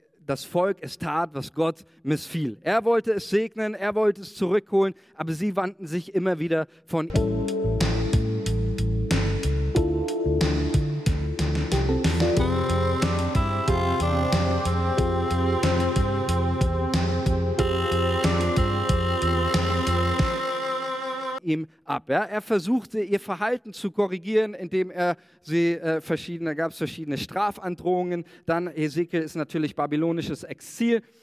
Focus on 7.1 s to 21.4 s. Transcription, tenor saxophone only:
12.40 13.05 C4 medium
13.04 13.35 D4 medium
13.36 13.70 E4 medium
13.69 14.01 F4 loud
14.02 14.62 D4 loud
14.67 17.23 C4 medium
17.60 18.27 C4 loud
18.25 18.57 D4 loud
18.58 21.38 C4 loud

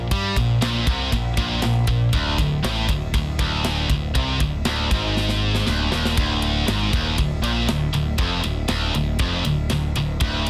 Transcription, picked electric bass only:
0.11 0.35 G2 loud
0.36 0.60 A#1 medium
0.61 0.85 A#1 loud
0.87 1.10 C2 loud
1.12 1.36 A#1 medium
1.38 1.61 A#1 medium
1.62 1.86 A#1 medium
1.87 2.11 A#1 medium
2.13 2.37 D1 medium
2.39 2.62 D1 medium
2.64 2.87 A1 loud
2.88 3.12 D1 medium
3.14 3.37 D1 medium
3.40 3.86 D1 loud
3.90 4.13 D1 medium
4.15 4.39 C2 loud
4.41 4.64 D1 medium
4.66 4.89 D1 loud
4.91 5.62 G#1 loud
5.67 5.90 D1 medium
5.93 6.16 D#1 medium
6.18 6.65 D1 loud
6.68 6.91 G#1 medium
6.93 7.16 D#1 medium
7.18 7.41 D1 medium
7.42 7.66 A#1 medium
7.67 7.91 D1 medium
7.93 8.17 D1 medium
8.19 8.42 F1 loud
8.44 8.68 D1 medium
8.69 8.93 D1 medium
8.93 9.18 D1 medium
9.19 9.43 F1 medium
9.45 9.68 D1 medium
9.71 9.94 D1 medium
9.96 10.19 D1 medium
10.21 10.50 D1 loud

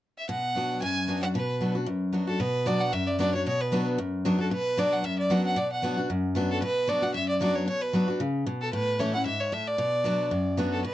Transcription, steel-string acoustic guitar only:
0.29 0.79 B2 medium
0.55 0.80 F#3 medium
0.55 0.81 B3 medium
0.55 0.81 D4 medium
0.55 0.81 F#4 medium
0.82 1.32 F#2 medium
1.08 1.22 F#3 medium
1.08 1.22 B3 medium
1.08 1.22 D4 medium
1.08 1.20 F#4 medium
1.22 1.35 D4 soft
1.22 1.34 F#4 medium
1.35 1.85 B2 medium
1.61 1.75 F#3 medium
1.61 1.75 B3 medium
1.61 1.75 D4 medium
1.61 1.74 F#4 medium
1.75 1.88 D4 soft
1.75 1.87 F#4 medium
1.86 2.37 F#2 medium
2.13 2.27 F#3 medium
2.13 2.27 B3 medium
2.13 2.28 D4 medium
2.13 2.26 F#4 medium
2.27 2.40 D4 soft
2.27 2.39 F#4 medium
2.40 2.90 B2 medium
2.66 2.91 F#3 medium
2.66 2.92 B3 medium
2.66 2.92 D4 medium
2.66 2.93 F#4 loud
2.93 3.43 F#2 medium
3.19 3.33 F#3 medium
3.19 3.33 B3 medium
3.19 3.34 D4 loud
3.19 3.32 F#4 medium
3.34 3.46 D4 soft
3.34 3.45 F#4 medium
3.47 3.97 B2 medium
3.72 3.97 F#3 medium
3.72 3.98 B3 medium
3.72 3.98 D4 medium
3.72 3.98 F#4 loud
3.98 4.49 F#2 medium
4.25 4.39 F#3 medium
4.25 4.39 B3 medium
4.25 4.39 D4 loud
4.25 4.37 F#4 medium
4.38 4.51 D4 soft
4.38 4.50 F#4 medium
4.51 5.02 B2 medium
4.77 5.03 F#3 medium
4.77 5.03 B3 medium
4.77 5.03 D4 loud
4.77 5.04 F#4 loud
5.04 5.54 F#2 loud
5.30 5.55 F#3 medium
5.30 5.56 B3 medium
5.30 5.56 D4 medium
5.30 5.56 F#4 medium
5.56 6.07 B2 medium
5.82 5.96 F#3 medium
5.82 5.97 B3 medium
5.82 5.97 D4 medium
5.82 5.96 F#4 loud
5.97 6.10 D4 medium
5.97 6.09 F#4 medium
6.10 6.60 F#2 medium
6.35 6.61 F#3 medium
6.35 6.61 B3 medium
6.35 6.61 D4 loud
6.35 6.62 F#4 medium
6.62 7.13 B2 medium
6.88 7.02 F#3 medium
6.88 7.02 B3 medium
6.88 7.03 D4 medium
6.88 7.01 F#4 medium
7.02 7.15 D4 soft
7.02 7.14 F#4 medium
7.14 7.65 F#2 medium
7.41 7.66 F#3 medium
7.41 7.67 B3 medium
7.41 7.67 D4 medium
7.41 7.67 F#4 medium
7.68 8.18 B2 medium
7.93 8.07 F#3 medium
7.93 8.08 B3 medium
7.93 8.08 D4 medium
7.93 8.07 F#4 medium
8.08 8.21 D4 medium
8.08 8.20 F#4 medium
8.20 8.45 C#3 medium
8.47 8.72 B2 medium
8.73 9.24 A2 medium
8.99 9.13 E3 medium
8.99 9.14 A3 medium
8.99 9.14 C#4 loud
8.99 9.12 E4 medium
9.14 9.26 C#4 medium
9.14 9.25 E4 medium
9.26 9.51 G#2 medium
9.52 9.77 A2 medium
9.78 10.29 B2 medium
10.04 10.30 F#3 medium
10.04 10.30 B3 medium
10.04 10.31 D4 medium
10.04 10.31 F#4 medium
10.31 10.82 F#2 medium
10.57 10.83 F#3 medium
10.57 10.83 B3 medium
10.57 10.83 D4 medium
10.57 10.84 F#4 medium
10.85 10.93 B2 medium

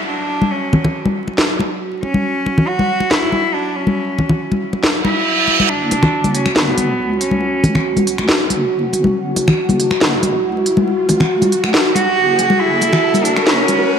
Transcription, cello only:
0.08 0.53 D4 medium
0.52 0.95 C#4 medium
2.03 2.69 C#4 loud
2.68 3.12 F#4 loud
3.11 3.56 E4 loud
3.54 3.77 D4 loud
3.76 4.40 C#4 medium
5.05 5.71 E4 loud
5.70 6.34 D4 loud
6.34 6.55 C#4 medium
6.56 7.17 B3 loud
7.21 8.03 C#4 medium
11.95 12.61 F#4 loud
12.59 13.25 E4 loud
13.24 13.47 D4 loud
13.46 13.99 C#4 loud

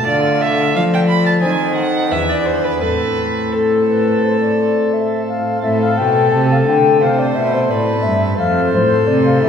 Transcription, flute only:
0.06 0.71 F5 medium
0.74 1.44 D5 medium
0.74 0.79 E5 medium
1.42 2.12 C5 medium
2.11 2.83 B4 medium
2.82 3.22 A4 medium
3.54 3.86 A4 medium
3.89 4.26 B4 medium
4.24 4.41 C5 medium
4.41 4.95 D5 medium
4.93 5.28 E5 medium
5.28 5.62 F5 medium
5.62 5.79 E5 medium
5.81 5.99 F5 medium
5.98 6.34 G5 medium
6.32 6.50 A5 medium
6.52 6.58 F5 medium
6.66 7.01 G5 medium
7.01 7.21 F5 medium
7.19 7.37 D5 medium
7.35 7.55 E5 medium
7.53 7.71 C5 medium
7.70 8.04 D5 medium
8.03 8.38 E5 medium
8.38 8.72 F5 medium
8.73 9.09 C5 medium
9.07 9.25 D5 medium
9.25 9.41 F5 medium
9.42 9.49 E5 medium

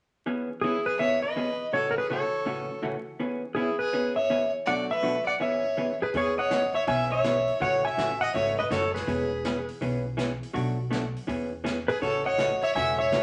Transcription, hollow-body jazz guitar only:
0.26 0.48 E3 soft
0.26 0.48 B3 medium
0.26 0.49 C#4 soft
0.26 0.49 G#4 medium
0.64 0.75 E3 medium
0.64 0.75 B3 medium
0.64 0.75 C#4 medium
0.64 0.75 G#4 medium
0.99 1.21 E3 soft
0.99 1.21 B3 medium
0.99 1.22 C#4 medium
0.99 1.22 G#4 medium
1.36 1.48 E3 medium
1.36 1.48 B3 medium
1.36 1.48 C#4 medium
1.36 1.48 G#4 medium
1.73 1.95 A2 medium
1.73 1.95 C#3 medium
1.73 1.95 E3 medium
1.73 1.95 A3 medium
1.73 1.95 C#4 medium
1.73 1.96 F#4 medium
2.10 2.21 A2 medium
2.10 2.22 C#3 medium
2.10 2.22 E3 medium
2.10 2.22 A3 medium
2.10 2.22 C#4 medium
2.10 2.22 F#4 medium
2.45 2.68 A2 medium
2.45 2.68 C#3 medium
2.45 2.68 E3 medium
2.45 2.69 A3 medium
2.45 2.68 C#4 medium
2.45 2.69 F#4 medium
2.82 2.94 A2 medium
2.82 2.95 C#3 medium
2.82 2.95 E3 medium
2.82 2.95 A3 medium
2.82 2.95 C#4 medium
2.82 2.95 F#4 medium
3.20 3.42 E3 soft
3.20 3.42 B3 medium
3.20 3.42 C#4 medium
3.20 3.42 G#4 medium
3.56 3.68 E3 medium
3.56 3.68 B3 medium
3.56 3.68 C#4 medium
3.56 3.68 G#4 medium
3.93 4.15 E3 medium
3.93 4.16 B3 medium
3.93 4.15 C#4 medium
3.93 4.16 G#4 medium
4.30 4.42 E3 medium
4.30 4.42 B3 medium
4.30 4.42 C#4 medium
4.30 4.42 G#4 medium
4.67 4.89 B2 medium
4.67 4.89 F#3 medium
4.67 4.89 A3 medium
4.67 4.89 D4 medium
4.67 4.90 F#4 medium
5.03 5.15 B2 medium
5.03 5.15 F#3 medium
5.03 5.15 A3 medium
5.03 5.15 D4 medium
5.03 5.15 F#4 medium
5.40 5.62 E3 medium
5.40 5.62 B3 medium
5.40 5.63 C#4 medium
5.40 5.63 G#4 medium
5.77 5.89 E3 medium
5.77 5.89 B3 medium
5.77 5.89 C#4 medium
5.77 5.89 G#4 medium
6.15 6.36 E3 medium
6.15 6.36 B3 medium
6.15 6.36 C#4 medium
6.15 6.37 G#4 medium
6.51 6.62 E3 medium
6.51 6.62 B3 medium
6.51 6.63 C#4 medium
6.51 6.62 G#4 medium
6.87 7.09 E3 medium
6.87 7.10 B3 medium
6.87 7.10 C#4 medium
6.87 7.10 G#4 medium
7.24 7.36 E3 medium
7.24 7.36 B3 medium
7.24 7.36 C#4 medium
7.24 7.36 G#4 medium
7.60 7.83 C#3 medium
7.60 7.83 E3 medium
7.60 7.83 A3 medium
7.60 7.83 C#4 medium
7.60 7.83 F#4 medium
7.98 8.09 C#3 medium
7.98 8.09 E3 medium
7.98 8.09 A3 medium
7.98 8.10 C#4 medium
7.98 8.10 F#4 medium
8.35 8.56 C#3 medium
8.35 8.57 E3 medium
8.35 8.57 A3 medium
8.35 8.57 C#4 medium
8.35 8.57 F#4 medium
8.70 8.82 C#3 medium
8.70 8.82 E3 medium
8.70 8.83 A3 medium
8.70 8.83 C#4 medium
8.70 8.83 F#4 medium
9.07 9.29 E3 medium
9.07 9.29 B3 medium
9.07 9.30 C#4 medium
9.07 9.30 G#4 medium
9.45 9.56 E3 medium
9.45 9.56 B3 medium
9.45 9.56 C#4 medium
9.45 9.57 G#4 medium
9.81 10.03 E3 medium
9.81 10.03 B3 medium
9.81 10.03 C#4 medium
9.81 10.04 G#4 medium
10.17 10.29 E3 medium
10.17 10.29 B3 medium
10.17 10.29 C#4 medium
10.17 10.29 G#4 medium
10.53 10.76 B2 medium
10.53 10.76 F#3 medium
10.53 10.76 A3 medium
10.53 10.77 D4 medium
10.53 10.76 F#4 medium
10.90 11.02 B2 medium
10.90 11.03 F#3 medium
10.90 11.03 A3 medium
10.90 11.03 D4 medium
10.90 11.03 F#4 medium
11.27 11.50 E3 medium
11.27 11.50 B3 medium
11.27 11.50 C#4 medium
11.27 11.50 G#4 medium
11.64 11.76 E3 medium
11.64 11.76 B3 medium
11.64 11.76 C#4 medium
11.64 11.76 G#4 medium
12.02 12.24 C#3 medium
12.02 12.24 E3 medium
12.02 12.24 A3 medium
12.02 12.24 C#4 medium
12.02 12.24 F#4 medium
12.38 12.50 C#3 medium
12.38 12.50 E3 medium
12.38 12.50 A3 medium
12.38 12.50 C#4 medium
12.38 12.50 F#4 medium
12.76 12.98 C#3 medium
12.76 12.98 E3 medium
12.76 12.98 A3 medium
12.76 12.98 C#4 medium
12.76 12.98 F#4 medium
13.12 13.22 C#3 medium
13.12 13.22 E3 medium
13.12 13.22 A3 medium
13.12 13.22 C#4 medium
13.12 13.22 F#4 medium

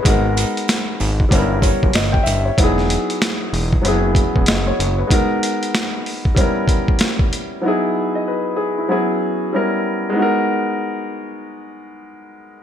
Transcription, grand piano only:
0.00 1.28 G#3 medium
0.00 0.23 B4 medium
0.04 1.28 B3 medium
0.04 1.29 D#4 medium
0.04 1.30 F#4 medium
0.09 1.31 A#4 medium
1.29 2.54 G3 medium
1.29 2.55 B3 medium
1.29 2.56 C#4 medium
1.34 2.56 E4 medium
1.34 2.57 A#4 medium
1.62 1.93 C#5 medium
1.95 2.13 D#5 medium
2.12 2.25 G5 medium
2.23 2.43 E5 medium
2.45 2.75 C#5 medium
2.58 3.80 F#3 medium
2.58 3.82 B3 medium
2.58 3.83 D#4 medium
2.62 3.84 E4 medium
2.62 3.85 G#4 medium
3.81 5.07 F#3 medium
3.81 5.07 B3 medium
3.81 5.08 C#4 medium
3.86 5.09 E4 medium
3.86 5.10 G#4 medium
4.48 4.66 D#5 medium
4.67 4.97 C#5 medium
4.98 5.28 B4 medium
5.07 6.33 G#3 medium
5.07 6.34 B3 medium
5.07 6.34 D#4 medium
5.12 6.35 F#4 medium
5.12 6.36 A#4 medium
6.35 7.60 G3 medium
6.35 7.60 B3 medium
6.35 7.61 C#4 medium
6.39 7.62 E4 medium
6.39 7.63 A#4 medium
7.61 8.86 F#3 medium
7.61 8.87 B3 medium
7.61 7.95 D#4 medium
7.66 7.96 E4 medium
7.66 7.96 G#4 medium
8.15 8.26 D#5 medium
8.28 8.57 B4 medium
8.56 8.75 G#4 medium
8.78 8.89 E4 medium
8.88 9.52 F#3 medium
8.88 9.52 B3 medium
8.88 9.53 C#4 medium
8.88 9.53 E4 medium
8.88 9.54 G#4 medium
9.53 10.16 G3 medium
9.53 10.11 B3 medium
9.53 10.17 C#4 medium
9.53 10.17 E4 medium
9.53 10.17 A#4 medium
10.09 12.62 G#3 medium
10.09 12.62 B3 medium
10.16 12.62 D#4 medium
10.16 12.62 F#4 medium
10.22 12.62 A#4 loud

